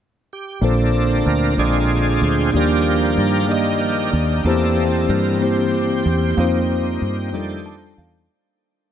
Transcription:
0.33 tonewheel organ G4
0.61 fingered electric bass A#1, tine electric piano A#2 A#3 D4 F4 A4 C5, tonewheel organ D3 A#3 C4 D4 A4
1.26 fingered electric bass D2, tonewheel organ A#4
1.57 fingered electric bass A#1, tine electric piano A#2 A#3 D4 F4 G#4 D5, tonewheel organ D3 G#3 C4 F4 G#4 D5
2.22 fingered electric bass D2, tonewheel organ C5
2.53 fingered electric bass D#2, tine electric piano D#3 A#3 D4 D#4 G4 D5, tonewheel organ F3 G3 A#3 G4 A#4
2.57 tonewheel organ D5
3.18 fingered electric bass G2
3.48 tine electric piano A#3 D#4 G4 D5 D#5, tonewheel organ D#4 G4 A#4
3.81 tonewheel organ F3 G3 D4
4.12 fingered electric bass D#2, tonewheel organ G4
4.45 fingered electric bass E2, tonewheel organ E3 A#3 C4 D4 A4, tine electric piano E3 A#3 C4 E4 G4 C5
5.09 fingered electric bass G2, tonewheel organ A#4
5.41 tine electric piano A#3 C4 E4 G4 C5, tonewheel organ G4 C5
6.06 fingered electric bass E2
6.37 fingered electric bass F2, tonewheel organ G3 A#3 D#4, tine electric piano A#3 C4 D#4 F4 C5
7.02 fingered electric bass G2
7.33 fingered electric bass F2, tonewheel organ D#3 G3 A3 D5, tine electric piano G3 D4 D#4 F4 A4
7.66 tine electric piano A5
7.98 fingered electric bass E2, tine electric piano F5

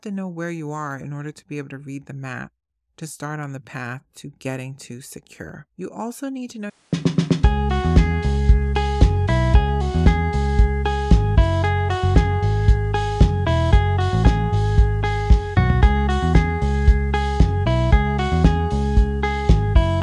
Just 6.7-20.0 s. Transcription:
6.93 snare
7.05 snare
7.18 snare
7.31 snare
7.43 picked electric bass C#2, clean electric guitar G#4, kick, closed hi-hat
7.70 clean electric guitar F#4, open hi-hat
7.85 picked electric bass E2
7.96 clean electric guitar G#4, kick, snare, closed hi-hat
8.22 picked electric bass C#2, open hi-hat
8.49 kick, closed hi-hat
8.75 clean electric guitar G#4, open hi-hat
9.01 picked electric bass F#1, kick, snare, closed hi-hat
9.28 picked electric bass B1, clean electric guitar E4, open hi-hat
9.54 picked electric bass C#2, clean electric guitar G#4, kick, closed hi-hat
9.80 clean electric guitar F#4, open hi-hat
9.94 picked electric bass E2
10.06 clean electric guitar G#4, kick, snare, closed hi-hat
10.33 picked electric bass C#2, open hi-hat
10.59 kick, closed hi-hat
10.85 clean electric guitar G#4, open hi-hat
11.11 picked electric bass G#1, kick, snare, closed hi-hat
11.37 picked electric bass F#1, clean electric guitar E4, kick, open hi-hat
11.64 clean electric guitar G#4, closed hi-hat
11.90 clean electric guitar F#4, open hi-hat
12.03 picked electric bass F#1
12.16 clean electric guitar G#4, kick, snare, closed hi-hat
12.42 picked electric bass G#1, open hi-hat
12.68 kick, closed hi-hat
12.94 clean electric guitar G#4, open hi-hat
13.20 picked electric bass F#1, kick, snare, closed hi-hat
13.47 picked electric bass E1, clean electric guitar E4, open hi-hat
13.73 picked electric bass F#1, clean electric guitar G#4, kick, closed hi-hat
13.98 clean electric guitar F#4, open hi-hat
14.13 picked electric bass A1
14.25 clean electric guitar G#4, kick, snare, closed hi-hat
14.52 picked electric bass G#1, open hi-hat
14.78 kick, closed hi-hat
15.04 clean electric guitar G#4, open hi-hat
15.30 picked electric bass F#1, kick, snare
15.57 picked electric bass B1, clean electric guitar F#4, mid tom
15.70 floor tom
15.83 picked electric bass C#2, clean electric guitar G#4, kick, closed hi-hat
16.09 clean electric guitar F#4, open hi-hat
16.23 picked electric bass E2
16.35 clean electric guitar G#4, kick, snare, closed hi-hat
16.62 picked electric bass C#2, open hi-hat
16.88 kick, closed hi-hat
17.14 clean electric guitar G#4, open hi-hat
17.40 picked electric bass F#1, kick, snare, closed hi-hat
17.66 picked electric bass B1, clean electric guitar E4, open hi-hat
17.92 picked electric bass C#2, clean electric guitar G#4, kick, closed hi-hat
18.19 clean electric guitar F#4, open hi-hat
18.32 picked electric bass E2
18.44 clean electric guitar G#4, kick, snare, closed hi-hat
18.70 picked electric bass C#2, open hi-hat
18.97 kick, closed hi-hat
19.23 clean electric guitar G#4, open hi-hat
19.49 picked electric bass G#1, kick, snare, closed hi-hat
19.75 picked electric bass F#1, clean electric guitar E4, kick, open hi-hat

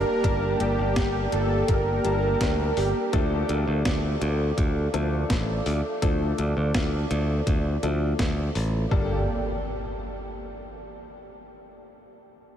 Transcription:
Already playing: grand piano G3 A#3 D4 A5, analog synth pad A#3 G4 D5 A5, supersaw synth A#4, sub drop
0.24 picked electric bass G1, grand piano G3 A#3 D4 A5, analog synth pad G5, kick, closed hi-hat
0.60 picked electric bass G1, supersaw synth G4, closed hi-hat
0.78 picked electric bass G1
0.96 picked electric bass G1, kick, snare, closed hi-hat
1.32 picked electric bass G1, supersaw synth A4, closed hi-hat
1.68 picked electric bass G1, supersaw synth A#4, kick, closed hi-hat
2.05 picked electric bass G1, grand piano G3 A#3 D4 A5, closed hi-hat
2.41 picked electric bass D2, kick, snare, closed hi-hat
2.77 picked electric bass G1, supersaw synth G4, open hi-hat
3.13 picked electric bass D2, grand piano F3 A3 D4 A4, analog synth pad A4 D5 F5 D6, kick, closed hi-hat
3.49 picked electric bass D2, closed hi-hat
3.67 picked electric bass D2
3.85 picked electric bass D2, kick, snare, closed hi-hat
4.21 picked electric bass D2, closed hi-hat
4.58 picked electric bass D2, kick, closed hi-hat
4.94 picked electric bass D2, grand piano F3 A3 D4 A4, closed hi-hat
5.30 picked electric bass A1, kick, snare, closed hi-hat
5.66 picked electric bass D2, open hi-hat
6.02 picked electric bass D2, grand piano F3 A3 D4 A4, kick, closed hi-hat
6.38 picked electric bass D2, closed hi-hat
6.57 picked electric bass D2
6.74 picked electric bass D2, kick, snare, closed hi-hat
7.11 picked electric bass D2, closed hi-hat
7.47 picked electric bass D2, kick, closed hi-hat
7.83 picked electric bass D2, grand piano F3 A3 D4 A4, closed hi-hat
8.19 picked electric bass D2, kick, snare, closed hi-hat
8.55 picked electric bass A1, open hi-hat
8.91 picked electric bass G1, grand piano G3 A#3 D4 A4, analog synth pad A#3 G4 A4 D5 G5, kick, impact

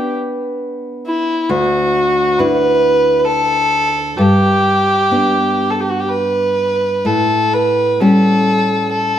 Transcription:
Already playing: nylon-string guitar B3 D4 G4 B4, fiddle G4
1.07 fiddle E4
1.49 nylon-string guitar D2, fiddle F#4
2.39 nylon-string guitar D4 E4 F#4, fiddle B4
3.19 fiddle B4
3.25 fiddle A4
4.17 nylon-string guitar G2, fiddle G4
5.11 nylon-string guitar B3 D4
5.70 fiddle A4
5.81 fiddle G4
5.89 fiddle F#4
6.00 fiddle G4
6.09 fiddle B4
7.05 nylon-string guitar A2, fiddle A4
7.54 fiddle B4
8.00 nylon-string guitar G3 C#4 G4, fiddle A4
8.91 fiddle A4

